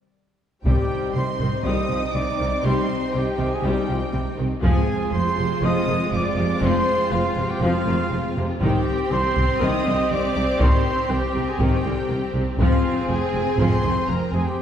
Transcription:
0.64 C2 C3 D#3 G3 C4 D#4 G4 G5, taiko
1.14 C2 C3 G3 C5 C6
1.40 C2 C3 D#3, taiko
1.64 C2 C3 D#3 G3 C4 D#5 D#6
1.89 C2 C3 F3
2.13 C2 C3 G3 D5 D6
2.40 C2 C3 D#3
2.62 C2 C3 D#3 G3 C4 C5 C6
3.13 C2 C3 G3 G4 G5
3.38 C2 C3 D#3
3.50 G#4 G#5
3.63 C2 C3 D#3 G3 C4 G4 G5
3.88 C2 C3 F3
4.13 C2 C3 G3
4.37 C2 C3 D#3
4.62 F1 F2 F3 G#3 C4 F4 G#4 G#5, taiko
5.13 F1 F2 F3 C5 C6
5.37 F1 F2 C3
5.61 F1 F2 F3 C4 D#5 D#6
5.87 F1 F2 D#3
6.11 F1 F2 F3 D5 D6
6.36 F1 F2 C3
6.61 F1 F2 F3 C4 C5 C6
7.11 F1 F2 F3 F4 F5
7.37 F1 F2 C3
7.49 G4 G5
7.61 F1 F2 F3 C4 F4 F5
7.86 F1 F2 D#3
8.11 F1 F2 F3
8.36 F1 F2 C3
8.61 C2 D#3 C4 G4 G5, taiko
9.10 C2 D#3 C5 C6
9.36 C2 C3, taiko
9.60 C2 D#3 C4 D#5 D#6
9.86 C2 D3
10.10 C2 D#3 D5 D6
10.36 C2 C3
10.60 C2 D#3 C4 C5 C6, taiko
11.09 C2 D#3 G4 G5
11.35 C2 C3
11.47 G#4 G#5
11.59 C2 D#3 C4 G4 G5, taiko
11.84 C2 D3
12.08 C2 D#3
12.34 C2 C3
12.58 F1 F2 F3 G#3 C4 F4 G#4 F5, taiko
13.08 F1 F2 F3 G#4 G#5
13.33 F1 F2 C3
13.57 F1 F2 F3 G#3 C4 C5 C6, taiko
13.83 F1 F2 D#3
14.07 F1 F2 F3 A#4 A#5
14.32 F1 F2 C3 G#4 G#5
14.45 G4 G5

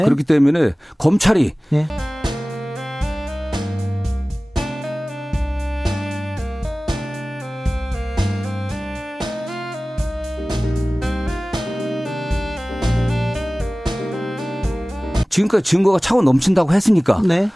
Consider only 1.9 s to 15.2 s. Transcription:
1.98 C4, kick, snare, closed hi-hat
2.24 C3 A#3, snare, closed hi-hat
2.50 closed hi-hat
2.75 C4, closed hi-hat
3.01 C2 D4, kick, closed hi-hat
3.27 D#4, closed hi-hat
3.53 G2 A#3, snare, closed hi-hat
3.79 closed hi-hat
4.04 C2, closed hi-hat
4.30 kick, closed hi-hat
4.56 C3 D4, snare, closed hi-hat
4.82 D#4, closed hi-hat
5.07 D4, closed hi-hat
5.33 C2 D4, kick, closed hi-hat
5.59 closed hi-hat
5.85 G2, snare, closed hi-hat
6.11 closed hi-hat
6.37 C2 A#3, closed hi-hat
6.63 D#4, kick, closed hi-hat
6.88 C3 D4, snare, closed hi-hat
7.14 closed hi-hat
7.40 C4, closed hi-hat
7.65 C2, kick, closed hi-hat
7.91 A#3, kick, closed hi-hat
8.17 G2, snare, closed hi-hat
8.43 C4, closed hi-hat
8.69 C2 D4, snare, closed hi-hat
8.95 closed hi-hat
9.20 C3 D#4, snare, closed hi-hat
9.46 F4, snare, closed hi-hat
9.72 D#4, closed hi-hat
9.98 C2 D#4, kick, closed hi-hat
10.24 closed hi-hat
10.37 G3 A#3 D#4
10.50 A#1, snare, closed hi-hat
10.62 G3 A#3 D#4
10.76 closed hi-hat
11.02 C2 C4, closed hi-hat
11.28 F4, kick, snare, closed hi-hat
11.53 C3 D#4, snare, closed hi-hat
11.66 G3 A#3 D#4
11.78 G3 A#3 D#4, closed hi-hat
12.05 D#3 G3 A#3 D4, closed hi-hat
12.31 C2, kick, closed hi-hat
12.56 C4, closed hi-hat
12.69 G3 A#3 D4
12.82 A#1, snare, closed hi-hat
12.96 G3 A#3 D4
13.08 D4, closed hi-hat
13.34 C2 D#4, closed hi-hat
13.60 A#3, kick, closed hi-hat
13.86 C3, snare, closed hi-hat
13.99 G3 A#3 D#4
14.11 G3 A#3 C4 D#4, closed hi-hat
14.37 G3 A#3 D4 D#4, snare, closed hi-hat
14.63 C2 A#3, kick, closed hi-hat
14.89 D4, closed hi-hat
15.02 G3 A#3 D#4
15.15 A#1 D#4, snare, closed hi-hat

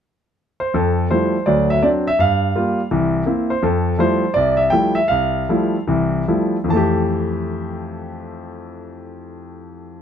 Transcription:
0.60 C5
0.74 F2 A4
1.10 F3 G3 A3 E4 C5
1.46 D2 F#3 D5
1.70 E5
1.82 F#3 C4 D4 D5
2.07 E5
2.19 G2 F5
2.55 G3 A#3 F4
2.91 C2 E3
3.26 A#3 C4 E4
3.50 C5
3.63 F2 A4
3.98 F3 G3 A3 E4 C5
4.34 C2 D5
4.57 E5
4.70 F3 G3 A3 E4 G5
4.95 E5
5.08 C2 F5
5.49 F3 G3 A3 E4
5.87 C2 E3
6.28 F3 G3 A3 E4
6.64 F2
6.68 E3 A5
6.73 A3 G4

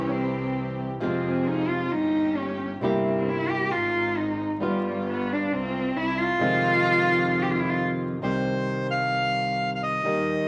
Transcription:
Already playing: C2 C3 E3 G3 C4 C#4 E4 G4
0.11 C4
1.00 F2 C3 F3 G#3 C4 F4 G#4
1.47 D#4
1.68 F4
1.91 G1 A#3 C#4 D#4 G4
2.37 C#4
2.81 G1 C3 G3 A#3 C4 E4 G4
3.29 E4
3.49 G4
3.71 G#1 G#3 C4 D#4 F4
4.17 D#4
4.60 G1 G3 B3 F4
4.64 G3
5.09 B3
5.32 D4
5.51 C2 G#3 C4 F4
5.96 C2 G3 C4 E4
6.18 F4
6.39 F2 C3 D#3 G#3 C4 D#4 F4
7.42 G4
7.51 F4
7.59 E4
7.69 F4
8.22 C2 C3 D#3 G3 C4 G4 C5
8.91 F5
9.75 F5
9.83 D#5
10.04 D#2 D#3 G3 A#3 D#4 G4

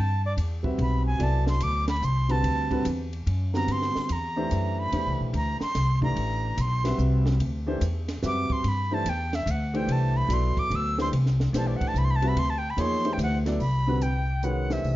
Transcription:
Already playing: G2
0.00 A5
0.25 D5
0.37 E2, hi-hat pedal, ride
0.63 G3 C4 F#4 B4 E5, kick
0.78 B1 B5, ride
1.06 G#5
1.18 C2 F#3 B3 E4 A4 D5, ride
1.23 A5
1.47 C6, snare
1.60 D2 D6, hi-hat pedal, ride
1.88 B5, snare, ride
2.02 C2 C6, hi-hat pedal
2.29 D3 G3 C4 F#4 B4 A5, ride
2.43 D2, ride
2.70 D3 G3 C4 F#4 B4, kick, ride
2.85 E2, hi-hat pedal, ride
3.13 ride
3.27 F#2, ride
3.54 D3 G3 B3 C4 F#4 A#5, snare
3.67 G2, ride
3.72 C6
3.82 snare
3.95 muted upright bass stroke, snare
4.09 E2 A#5, hi-hat pedal, ride
4.36 E3 A3 D4 G4 C5
4.51 F#2, hi-hat pedal, ride
4.79 B5
4.92 E2 E3 A3 D4 G4 C5, ride
5.06 C2
5.20 B1
5.33 D2 A#5, ride
5.61 C6, muted upright bass stroke, snare
5.75 C2, snare, hi-hat pedal, ride
6.01 E3 A3 D4 G4 D5 A#5, kick
6.15 A1, ride
6.57 B1 C6, hi-hat pedal, ride
6.84 G3 C4 F#4 B4 E5, snare, ride
6.98 C2, hi-hat pedal
7.26 snare
7.40 D2, ride
7.66 E3 A3 D4 G4 C5
7.81 E2, hi-hat pedal, ride
8.08 snare, ride
8.22 F#2 G3 C4 F#4 B4 E5, snare, hi-hat pedal
8.26 D6
8.50 C6, muted upright bass stroke, kick
8.64 G2, ride
8.68 B5
8.91 E3 A3 D4 G4 C5 A5
9.05 E2 G5, hi-hat pedal, ride
9.33 E5, snare, ride
9.46 D2, hi-hat pedal, ride
9.51 F#5
9.73 E3 A3 D4 G4 C5 G5, ride
9.87 C2, ride
9.92 A5
10.17 B5
10.29 B1 F#3 B3 E4 A4 D5, hi-hat pedal, ride
10.33 C6
10.57 D6, muted upright bass stroke, kick, ride
10.70 D2, ride
10.75 E6
10.98 E3 A3 D4 G4 C5 C6, snare
11.12 C2, ride
11.26 snare
11.40 snare
11.53 B1 E3 A3 D4 G4 C5, snare, hi-hat pedal, ride
11.57 A5
11.67 D5
11.76 F#5
11.81 muted upright bass stroke, kick, ride
11.88 A5
11.94 C2 B5, hi-hat pedal
12.04 C6
12.11 B5
12.16 A5
12.22 G3 C4 F#4 B4 E5, ride
12.28 B5
12.35 D2 C6, ride
12.50 A5
12.58 G5
12.70 B5
12.77 E2 F3 A#3 D#4 G#4 C#5 C6, hi-hat pedal, ride
13.04 E3 A3 D4 G4 C5, ride
13.13 G5
13.18 D2, hi-hat pedal, ride
13.23 F#5
13.46 F#3 B3 E4 A4 D5, snare, ride
13.59 C2 B5, open hi-hat
13.87 D3 G3 C4 F#4 B4
14.01 G5, closed hi-hat
14.43 D#3 G#3 C#4 F#4 B4 F#5, closed hi-hat
14.70 E3 A3 D4 G4 C5 E5, snare, open hi-hat
14.84 C2, open hi-hat

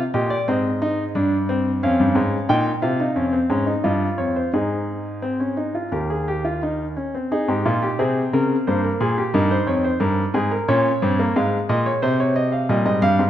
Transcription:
0.14 A#2 G4 D#5
0.30 D5
0.48 G#2 C4 D#5
0.82 D#4
1.15 G2 D4
1.49 C4
1.83 F2 C#4 F5
2.00 G2
2.15 G#2
2.49 A#2 D#4 G5
2.82 C3 F4 F5
3.00 D#4
3.16 F2 C#4
3.33 C4
3.50 G#2 C#4
3.67 D#4
3.84 G2 F4 D#5
4.18 F2 C#5
4.36 C5
4.53 G#2 D#4 G#4
5.22 C4
5.40 C#4
5.57 D#4
5.75 F4
5.92 D#2 G4 A#4
6.10 G#4
6.28 G4
6.45 F4
6.63 D#4
6.97 C#4
7.15 C4
7.32 D#4 G#4
7.48 G#2 G4
7.65 A#2 F4
7.82 G4
7.99 C3 C4 G#4
8.33 C#3 A#4
8.67 G2 A#3 C5
8.84 A#4
9.00 A#2 G#4
9.18 G4
9.34 G2 D#4 A#4
9.51 C5
9.67 F2 C#5
9.84 C5
10.00 G2 A#4
10.34 G#2 G#4
10.51 A#4
10.68 A#2 C#4 C#5
11.02 G2 C4
11.19 A#3
11.36 G#2 G#3 F5
11.69 A#2 D#5
11.86 C#5
12.02 C3 C5
12.20 C#5
12.36 D#5
12.52 F5
12.69 A#2 G3 D#5
12.85 G#2 D#5
13.02 G2 F5
13.19 G#2

